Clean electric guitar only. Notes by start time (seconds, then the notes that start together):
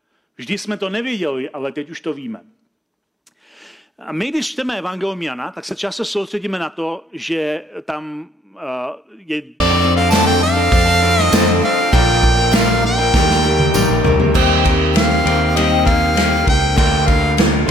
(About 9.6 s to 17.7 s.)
Already playing: F3 C4 D4 A4
9.97 C4 D4 A4
10.11 F3 C4 D4 A4
10.26 C4 D4 A4
10.41 muted clean electric guitar stroke
10.55 C4 D4 A4
10.86 C4 D4 A4
11.01 F3 C4 D4 A4
11.31 F3 C4 D4 A4
11.47 C4 D4 A4
11.63 F3 C4 D4 A4
11.78 C4 D4 A4
11.92 A#2 D3 F3 A#3 D4 A#4
12.38 F3 A#3 D4 A#4
12.52 A#2 D3 F3 A#3 D4 A#4
12.67 F3 A#3 D4 A#4
12.82 muted clean electric guitar stroke
12.98 F3 A#3 D4 A#4
13.13 D#3 G3 A#3 D4 A#4
13.28 A#3 D4 A#4
13.42 G3 A#3 D4 A#4
13.73 D#3 G3 A#3 D4 A#4
13.88 A#3 D4 A#4
14.03 G3 A#3 D4 A#4
14.19 A#3 D4 A#4
14.33 D#3 A#3 C4 G4
15.24 D#3 A#3 C4 G4
16.75 D3 A#3 D4 F4
17.66 D4 F4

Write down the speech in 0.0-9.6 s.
Vždy jsme to nevěděli, ale teď už to víme. A my, když čteme Evangelium Jana, tak se často soustředíme na to, že tam je